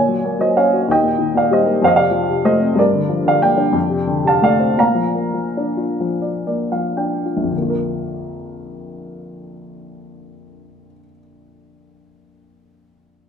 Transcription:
0.00 0.86 A#2 soft
0.00 0.38 C#5 soft
0.00 0.42 G#5 medium
0.08 0.38 F#3 soft
0.25 0.87 A#3 soft
0.39 0.86 F#3 soft
0.39 0.56 C5 soft
0.39 0.57 D#5 soft
0.57 0.88 C#4 soft
0.57 0.87 C#5 soft
0.57 0.86 F5 soft
0.73 0.88 F#4 soft
0.88 1.80 D#2 soft
0.88 1.34 D#5 soft
0.88 1.39 G5 medium
1.03 1.32 A#2 soft
1.18 1.80 D#3 soft
1.34 1.80 A#2 soft
1.34 1.53 F5 medium
1.38 1.52 D5 soft
1.51 1.82 G3 soft
1.51 1.81 C5 soft
1.51 1.84 D#5 soft
1.65 1.81 A#3 soft
1.82 2.75 F2 soft
1.82 1.90 C5 soft
1.82 1.90 F5 medium
1.87 1.95 D#5 soft
1.95 2.28 C3 soft
1.95 2.43 D5 soft
1.95 2.48 F5 medium
2.11 2.75 F3 soft
2.29 2.76 C3 soft
2.45 2.76 A3 soft
2.45 2.75 C5 soft
2.45 2.79 D#5 medium
2.60 2.77 C4 soft
2.75 3.71 G2 soft
2.75 3.24 A#4 soft
2.75 3.26 D5 medium
2.93 3.24 D3 soft
3.09 3.73 F3 soft
3.25 3.73 D3 soft
3.25 3.42 D5 soft
3.25 3.44 F5 medium
3.41 3.74 A#3 soft
3.41 4.22 D5 soft
3.41 4.21 G5 medium
3.58 3.74 D4 soft
3.73 4.74 F2 soft
3.90 4.23 C3 soft
4.07 4.76 D3 soft
4.25 4.77 C3 soft
4.25 4.42 F5 soft
4.25 4.44 A5 medium
4.42 4.77 A3 soft
4.42 4.77 D5 soft
4.42 4.78 F5 medium
4.60 4.78 C4 soft
4.77 7.48 A#2 soft
4.77 6.43 F5 soft
4.77 6.43 A#5 medium
4.95 5.32 F3 soft
5.15 6.46 A#3 soft
5.34 5.99 F3 soft
5.57 6.96 D4 soft
5.77 7.24 F4 soft
6.00 6.71 F3 soft
6.22 6.45 D5 soft
6.47 7.50 A#3 soft
6.47 6.70 D5 soft
6.72 7.51 F3 soft
6.72 6.96 F5 soft
6.97 7.51 D4 soft
6.97 7.49 G5 soft
7.26 7.53 F4 soft
7.37 10.85 A#1 soft
7.43 10.91 F2 soft
7.49 10.98 D3 soft
7.56 11.05 A#3 soft
7.62 11.11 F4 soft
7.70 11.18 A#4 soft

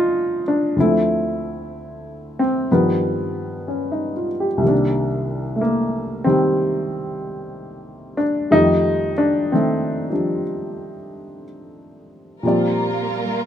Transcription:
0.00 0.77 G2 soft
0.00 0.77 A#2 soft
0.00 0.75 F3 medium
0.00 0.75 A#3 medium
0.00 0.78 C4 medium
0.00 0.48 D4 medium
0.00 0.78 D#4 medium
0.00 0.42 F4 medium
0.00 0.77 A4 soft
0.48 0.76 D4 medium
0.76 2.69 D2 soft
0.76 2.70 D3 soft
0.76 2.71 F3 soft
0.76 2.38 C4 soft
0.80 2.68 A3 medium
0.80 2.43 E4 medium
2.39 2.68 C4 medium
2.71 4.63 G2 soft
2.71 4.62 D#3 soft
2.71 4.64 F3 soft
2.71 4.26 B3 medium
2.71 4.64 A#4 soft
3.68 4.11 C#4 soft
3.92 4.31 D#4 soft
4.17 4.45 F4 soft
4.40 4.73 G4 soft
4.58 8.47 C2 soft
4.58 8.48 C3 soft
4.64 6.25 D#3 soft
4.64 5.60 A#3 soft
4.68 8.16 D4 medium
5.56 5.60 A3 soft
5.61 6.25 A#3 medium
6.24 8.14 D#3 medium
6.24 8.14 G3 medium
6.24 8.22 C4 medium
8.17 8.48 D4 medium
8.51 12.44 F2 soft
8.51 9.52 D#3 soft
8.51 10.08 F3 soft
8.51 8.53 G3 soft
8.51 10.10 G3 medium
8.51 9.53 A3 soft
8.51 9.11 D#4 medium
9.18 9.50 D4 medium
9.52 11.43 D#3 medium
9.52 11.44 A3 soft
9.52 10.43 C4 medium
10.10 12.42 F3 soft
10.10 12.44 G3 soft
10.10 12.45 D4 soft
12.42 13.46 A#2 soft
12.42 13.46 F3 soft
12.42 13.46 G3 medium
12.42 13.46 G3 soft
12.42 13.46 A#3 medium
12.42 13.46 F4 medium
12.42 13.46 A#4 medium
12.46 13.46 C4 soft
12.46 13.46 D5 medium

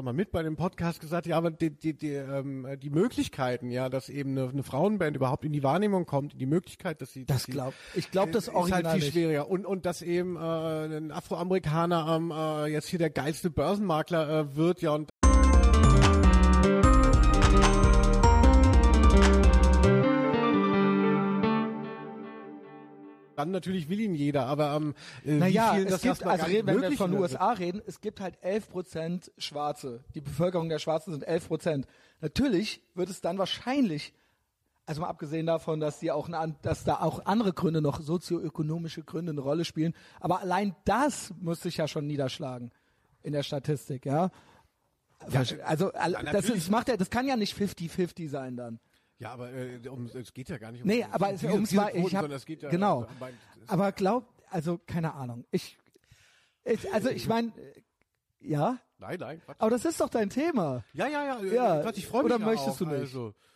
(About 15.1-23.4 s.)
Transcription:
15.23 15.52 C2 loud
15.23 15.52 C4 loud
15.23 16.02 D4 medium
15.23 16.82 D4 medium
15.23 16.82 C5 medium
15.23 21.59 G5 loud
15.23 15.80 C6 loud
15.23 kick loud
15.23 closed hi-hat medium
15.33 closed hi-hat medium
15.43 16.22 C5 medium
15.43 closed hi-hat medium
15.53 15.75 C2 loud
15.53 15.72 A#3 medium
15.53 kick medium
15.53 closed hi-hat medium
15.63 15.82 D6 medium
15.63 closed hi-hat medium
15.73 15.83 D#2 loud
15.73 15.92 A3 medium
15.73 closed hi-hat medium
15.83 16.05 C3 loud
15.83 16.79 D6 medium
15.83 16.83 D6 loud
15.83 kick loud
15.83 closed hi-hat medium
15.90 16.22 G3 medium
15.90 closed hi-hat medium
15.97 closed hi-hat medium
16.03 16.22 D#2 loud
16.03 16.83 D4 medium
16.03 clap loud
16.03 closed hi-hat medium
16.13 closed hi-hat medium
16.23 16.62 C2 loud
16.23 16.61 F#3 medium
16.23 16.63 C5 medium
16.23 kick loud
16.23 closed hi-hat medium
16.33 closed hi-hat medium
16.43 closed hi-hat medium
16.53 closed hi-hat soft
16.63 16.82 G3 medium
16.63 16.84 C5 medium
16.63 closed hi-hat medium
16.83 17.12 D#1 loud
16.83 17.12 C4 loud
16.83 17.63 D#4 medium
16.83 18.42 D#4 medium
16.83 18.42 A#4 medium
16.83 17.59 D#6 loud
16.83 kick loud
16.83 closed hi-hat medium
16.93 closed hi-hat medium
17.03 17.83 A#4 medium
17.03 closed hi-hat medium
17.13 17.35 D#1 loud
17.13 17.32 A#3 medium
17.13 kick medium
17.13 closed hi-hat medium
17.23 17.42 D#6 medium
17.23 closed hi-hat medium
17.33 17.43 D1 loud
17.33 17.52 G3 medium
17.33 closed hi-hat medium
17.43 17.82 D#1 loud
17.43 18.44 D#6 loud
17.43 kick loud
17.43 clap loud
17.43 closed hi-hat medium
17.50 18.19 G3 medium
17.50 closed hi-hat medium
17.57 closed hi-hat medium
17.63 18.44 D#4 medium
17.63 18.20 C6 medium
17.63 clap loud
17.63 closed hi-hat medium
17.73 closed hi-hat medium
17.83 18.22 D#1 loud
17.83 18.22 A#4 medium
17.83 kick loud
17.83 closed hi-hat medium
17.93 closed hi-hat medium
18.03 closed hi-hat medium
18.13 closed hi-hat soft
18.23 18.43 D#2 loud
18.23 18.42 A#3 medium
18.23 18.43 A#4 medium
18.23 18.42 A#5 medium
18.23 kick loud
18.23 closed hi-hat medium
18.43 18.65 C2 loud
18.43 18.72 C4 loud
18.43 21.60 D4 medium
18.43 19.22 D4 medium
18.43 20.02 C5 medium
18.43 kick loud
18.43 closed hi-hat medium
18.53 closed hi-hat medium
18.63 18.73 G2 loud
18.63 19.42 C5 medium
18.63 closed hi-hat medium
18.73 19.02 C2 loud
18.73 18.92 A#3 medium
18.73 kick medium
18.73 closed hi-hat medium
18.83 19.02 D6 medium
18.83 closed hi-hat medium
18.93 19.12 A3 medium
18.93 closed hi-hat medium
19.03 19.42 C2 loud
19.03 20.03 D6 loud
19.03 kick loud
19.03 closed hi-hat medium
19.10 19.42 G3 medium
19.10 closed hi-hat medium
19.17 closed hi-hat medium
19.23 20.02 D4 medium
19.23 clap loud
19.23 closed hi-hat medium
19.33 closed hi-hat medium
19.43 19.85 C2 loud
19.43 19.81 F#3 medium
19.43 19.82 C5 medium
19.43 kick loud
19.43 closed hi-hat medium
19.53 closed hi-hat medium
19.63 closed hi-hat medium
19.73 closed hi-hat soft
19.83 20.02 C3 loud
19.83 20.02 G3 medium
19.83 20.03 C5 medium
19.83 closed hi-hat medium
20.03 20.32 C4 loud
20.03 20.83 D4 loud
20.03 21.62 G4 medium
20.03 21.62 A4 medium
20.24 21.02 A4 medium
20.33 20.52 A#3 medium
20.43 20.62 D6 medium
20.54 20.72 G3 medium
20.63 21.63 D6 medium
20.73 21.39 G3 medium
20.84 21.64 D4 medium
21.03 21.42 A4 medium
21.43 21.62 A3 medium
21.43 21.63 A4 medium

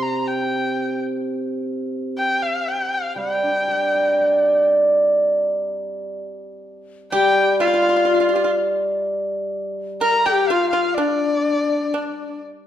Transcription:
0.00 2.18 C3 medium
0.00 0.28 A#5 medium
0.27 0.98 G5 medium
2.18 2.44 G5 medium
2.42 2.70 F5 medium
2.68 2.95 G5 medium
2.94 3.17 F5 medium
3.16 6.15 G3 soft
3.16 4.64 G5 medium
3.43 5.43 D4 soft
3.68 5.67 G4 soft
3.95 5.92 A#4 soft
4.21 6.17 D5 soft
7.12 10.02 G3 medium
7.12 7.57 G4 medium
7.12 7.62 G4 medium
7.12 7.57 G5 loud
7.60 7.66 F4 medium
7.60 8.35 F4 medium
7.60 8.53 F5 medium
7.67 7.72 F4 soft
7.74 7.81 F4 soft
7.82 7.88 F4 soft
7.89 7.95 F4 medium
7.96 8.04 F4 soft
8.05 8.12 F4 medium
8.14 8.19 F4 soft
8.20 8.27 F4 soft
8.29 8.34 F4 soft
8.33 8.42 F4 medium
8.33 8.58 G4 medium
8.44 8.50 F4 medium
10.01 10.24 A#4 medium
10.01 10.27 A#5 loud
10.26 10.48 G4 medium
10.26 10.53 G4 medium
10.26 10.49 G5 medium
10.47 10.72 F4 medium
10.47 10.69 F5 medium
10.52 11.00 F4 medium
10.70 10.95 F4 medium
10.70 10.96 F5 medium
10.94 11.89 D4 medium
10.94 12.39 D5 medium
10.98 12.41 D4 medium
11.94 12.38 D4 medium

